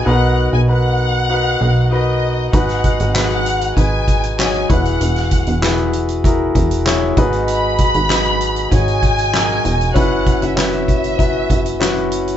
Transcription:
<<
  \new Staff \with { instrumentName = "Violin section" } { \time 4/4 \key gis \minor \tempo 4 = 97 fis''8. gis''16 fis''2 dis''4 | fis''4 fis''4 gis''4 gis''8 fis''8~ | fis''4. r2 r8 | b''2 gis''2 |
fis''8. e''16 e''2~ e''8 r8 | }
  \new Staff \with { instrumentName = "Grand piano" } { \time 4/4 \key gis \minor <dis' fis' ais' b'>8. r16 <dis' fis' ais' b'>8. r16 <dis' fis' ais' b'>8. r16 <dis' fis' ais' b'>8. r16 | <dis' fis' gis' b'>8. r16 <dis' fis' gis' b'>8. r16 <dis' fis' gis' b'>8. r16 <dis' fis' gis' cis''>8 <e' fis' gis' b'>8~ | <e' fis' gis' b'>8 r8 <e' fis' gis' b'>8. r16 <e' fis' gis' ais'>8. r16 <e' fis' gis' cis''>8 <dis' fis' gis' b'>8~ | <dis' fis' gis' b'>8 r8 <dis' fis' gis' b'>8. r16 <dis' fis' gis' cis''>8. r16 <dis' fis' gis' ais'>8. r16 |
<cis' e' fis' b'>8. r16 <cis' e' fis' b'>8. r16 <cis' e' fis' b'>8. r16 <cis' e' fis' b'>8. r16 | }
  \new Staff \with { instrumentName = "Grand piano" } { \clef bass \time 4/4 \key gis \minor b,4. r2 r8 | gis,4. r2 e8~ | e4 r2 r8 gis,8~ | gis,4 r2. |
r1 | }
  \new Staff \with { instrumentName = "Analog synth bass" } { \clef bass \time 4/4 \key gis \minor b,,8. b,,4.~ b,,16 b,,4. | gis,,8. gis,,4~ gis,,16 gis,,4. e,,8 | e,,8. e,,4.~ e,,16 e,,4 gis,,8~ | gis,,8. gis,,4~ gis,,16 gis,,4. e,,8 |
fis,,8. fis,,4.~ fis,,16 fis,,4. | }
  \new DrumStaff \with { instrumentName = "Drums" } \drummode { \time 4/4 r4 r4 r4 r4 | <hh bd>16 <hh sn>16 <hh bd>16 hh16 <hc sn>16 hh16 hh16 hh16 <hh bd>8 <hh bd>16 hh16 <hc sn>16 hh16 <hh bd>16 hh16 | hh16 <hh sn>16 <hh bd>16 hh16 <hc sn>16 hh16 hh16 hh16 <hh bd>8 <hh bd>16 hh16 <hc sn>8 <hh bd>16 hh16 | hh8 <hh bd>16 hh16 <hc sn>16 hh16 hh16 hh16 <hh bd>16 hh16 <hh bd>16 hh16 <hc sn>8 hh16 hh16 |
<hh bd>8 <hh bd>16 hh16 <hc sn>16 hh16 <hh bd>16 hh16 <hh bd>8 <hh bd>16 hh16 <hc sn>16 hh16 hh16 hh16 | }
>>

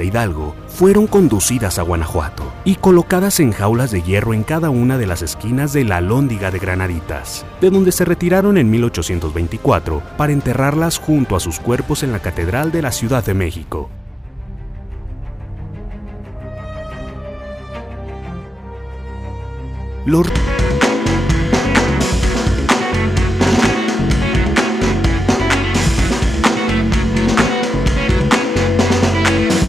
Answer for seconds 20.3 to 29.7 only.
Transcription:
<<
  \new Staff \with { instrumentName = "Ambient pad" } { \time 4/4 \key fis \minor \tempo 4 = 128 << { b'1 | fis'1~ | fis'1 | b'1~ |
b'1 | } \\ { <a e'>1~ | <a e'>1~ | <a e'>1~ | <a e'>1~ |
<a e'>1 | } >> }
  \new Staff \with { instrumentName = "Distorted electric guitar" } { \time 4/4 \key fis \minor r16 cis'16 fis16 r16 cis'16 r16 e16 r16 e16 r16 e16 cis'16 a16 fis16 fis16 r16 | fis16 r4 fis'16 a16 r16 fis16 r16 fis16 r16 cis'16 fis'16 r8 | r16 cis'16 fis16 r16 cis'16 r16 e16 r16 e16 r8 e'16 cis'16 a16 e16 r16 | fis16 r4 fis'16 a16 r16 fis16 r16 fis16 r16 cis'16 fis'16 r8 |
r16 cis'16 fis16 r16 cis'16 r16 e16 r16 e16 r8 e'16 cis'16 a16 e16 r16 | }
  \new Staff \with { instrumentName = "Analog synth bass" } { \clef bass \time 4/4 \key fis \minor fis,,16 r16 fis,,16 cis,16 r8 fis,,4 r16 fis,,8 cis,16 r16 fis,16 | fis,,16 r16 fis,,16 cis,16 r8 fis,,4~ fis,,16 r16 a,,16 r8 fis,,16~ | fis,,16 r16 fis,,16 cis,16 r8 fis,,4 r16 fis,,4 r16 | fis,,16 r16 fis,,16 cis,16 r8 fis,,4~ fis,,16 r16 a,,16 r8 fis,,16~ |
fis,,16 r16 fis,,16 cis,16 r8 fis,,4 fis,,8. r16 fis,16 fis,16 | }
  \new DrumStaff \with { instrumentName = "Drums" } \drummode { \time 4/4 <bd cymr>8 <bd cymr>16 cymr16 <hc cymr sn>8 <cymr sn>8 <bd cymr>8 <cymr sn>8 <hc cymr sn>16 cymr16 <hho sn>16 bd16 | <bd cymr>16 sn16 <bd cymr>16 cymr16 <hc cymr sn>8 cymr8 <bd cymr>8 <cymr sn>32 <cymr sn>32 <cymr sn>32 <cymr sn>32 <hc cymr sn>8 <cymr sn>8 | <bd cymr>8 <bd cymr>16 cymr16 <hc cymr sn>8 <cymr sn>8 <bd cymr>8 <cymr sn>8 <hc cymr>8 <hho sn>16 bd16 | <bd cymr>16 sn16 <bd cymr>16 cymr16 <hc cymr sn>8 cymr8 <bd cymr>8 cymr16 sn16 <hc cymr sn>8 <cymr sn>8 |
<bd cymr>8 <bd cymr>16 cymr16 <hc cymr sn>8 <cymr sn>8 <cymr sn>16 <cymr sn>16 <cymr sn>8 <hc cymr>8 <hho sn>16 bd16 | }
>>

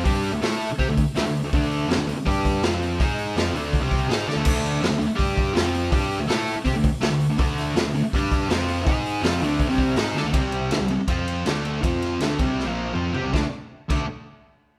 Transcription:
<<
  \new Staff \with { instrumentName = "Distorted electric guitar" } { \time 4/4 \key d \minor \tempo 4 = 163 <g d' g'>8. <d a>16 <a e' a'>8. r16 <c' g'>16 <d a>8 r16 <d a>16 <d a>8 <d a>16 | <d a d'>4 <f c'>16 <d a>16 <d a>16 r16 <g d' g'>4 <f c' f'>4 | <gis dis' gis'>4 <f c' f'>8 <d a d'>8. <c g c'>8. <gis ees' gis'>8 <d' a'>16 <d a>16 | <d a d'>4 <f c'>16 <d a>16 <d a>16 r16 <g d' g'>4 <f c' f'>4 |
<g d' g'>8. <d a>16 <a e' a'>8. r16 <c' g'>16 <d a>8 r16 <d a>16 <d a>8 <d a>16 | <d a d'>4 <f c'>16 <d a>16 <d a>16 r16 <g d' g'>4 <f c' f'>4 | <gis dis' gis'>4 <f c' f'>8 <d a d'>8. <c g c'>8. <gis ees' gis'>8 <d' a'>16 <d a>16 | <c g c'>4 <d a>16 <c g>16 <c g>16 r16 <f c' f'>4 <d a d'>4 |
<f c' f'>4 <d a d'>8 <c g c'>8. <bes, f bes>8. <f c' f'>8 <c' g'>16 <c g>16 | <d a d'>16 r4 r16 <d a d'>8 r2 | }
  \new Staff \with { instrumentName = "Picked electric bass" } { \clef bass \time 4/4 \key d \minor g,8. d,16 a,8. r16 c16 d,8 r16 d,16 d,8 d,16 | d,4 f,16 d,16 d,16 r16 g,4 f,4 | gis,4 f,8 d,8. c,8. gis,8 d16 d,16 | d,4 f,16 d,16 d,16 r16 g,4 f,4 |
g,8. d,16 a,8. r16 c16 d,8 r16 d,16 d,8 d,16 | d,4 f,16 d,16 d,16 r16 g,4 f,4 | gis,4 f,8 d,8. c,8. gis,8 d16 d,16 | c,4 d,16 c,16 c,16 r16 f,4 d,4 |
f,4 d,8 c,8. bes,,8. f,8 c16 c,16 | d,16 r4 r16 d,8 r2 | }
  \new DrumStaff \with { instrumentName = "Drums" } \drummode { \time 4/4 <hho bd>8 hho8 <hho sn>8 hho8 <hho bd>8 <hho bd>8 <hho sn>8 hho8 | <hho bd>8 hho8 <hho sn>8 hho8 <hho bd>8 <hho bd>8 <hho sn>8 hho8 | <hho bd>8 hho8 <hho sn>8 hho8 <hho bd>8 <hho bd>8 <hho sn>8 sn8 | <cymc bd>8 hho8 <hho sn>8 hho8 <hho bd>8 <hho bd>8 <hho sn>8 hho8 |
<hho bd>8 hho8 <hho sn>8 hho8 <hho bd>8 <hho bd>8 <hho sn>8 hho8 | <hho bd>8 <hho sn>8 <hho sn>8 hho8 <hho bd>8 <hho bd>8 <hho sn>16 sn16 hho8 | <hho bd>8 hho8 <hho sn>8 hho8 <hho bd>8 <hho bd>8 <hho sn>8 sn8 | <bd cymr>8 cymr8 <cymr sn>8 cymr8 <bd cymr>8 cymr8 <cymr sn>8 cymr8 |
<bd cymr>8 <cymr sn>8 <cymr sn>8 <bd cymr>8 sn4 toml8 tomfh8 | <bd sn>4 r8 <cymc bd>8 r4 r4 | }
>>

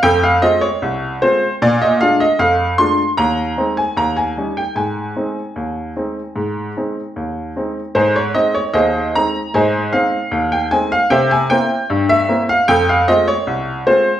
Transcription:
<<
  \new Staff \with { instrumentName = "Upright piano" } { \time 2/4 \key aes \major \tempo 4 = 76 g''16 f''16 ees''16 des''8. c''8 | d''16 ees''16 f''16 ees''16 f''8 c'''8 | bes''8. aes''16 bes''16 aes''8 g''16 | aes''2~ |
aes''4 r4 | <ees' aes' c''>16 des''16 ees''16 des''16 <aes' c'' ees''>8 bes''8 | <c'' ees'' aes''>8 f''8. g''16 aes''16 f''16 | <c'' e'' g''>16 aes''16 g''8. e''8 f''16 |
g''16 f''16 ees''16 des''8. c''8 | }
  \new Staff \with { instrumentName = "Upright piano" } { \time 2/4 \key aes \major f,8 <aes c' f'>8 c,8 <aes c' f'>8 | bes,8 <aes d' f'>8 f,8 <aes d' f'>8 | ees,8 <aes c' ees'>8 ees,8 <g des' ees'>8 | aes,8 <aes c' ees'>8 ees,8 <aes c' ees'>8 |
aes,8 <aes c' ees'>8 ees,8 <aes c' ees'>8 | aes,8 <aes c' ees'>8 ees,8 <aes c' ees'>8 | aes,8 <aes c' ees'>8 ees,8 <aes c' ees'>8 | c8 <bes c' e'>8 g,8 <bes c' e'>8 |
f,8 <aes c' f'>8 c,8 <aes c' f'>8 | }
>>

